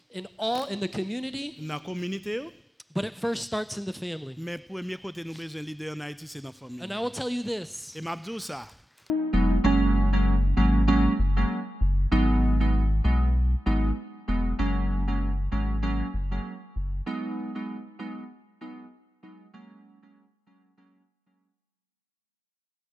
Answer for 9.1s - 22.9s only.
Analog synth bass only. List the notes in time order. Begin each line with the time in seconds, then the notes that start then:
9.33 E1
9.64 F#1
10.57 G#1
11.19 F#1
11.81 F#1
12.12 G#1
13.04 B1
13.66 G#1
14.28 E1
14.59 F#1
15.52 G#1
16.14 F#1
16.76 F#1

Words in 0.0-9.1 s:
in all in the community, dans communauté. But it first starts in the family. Mais premier côté nous besoin leader en Haïti c'est dans famille. And I will tell you this, Et m'a dit ça.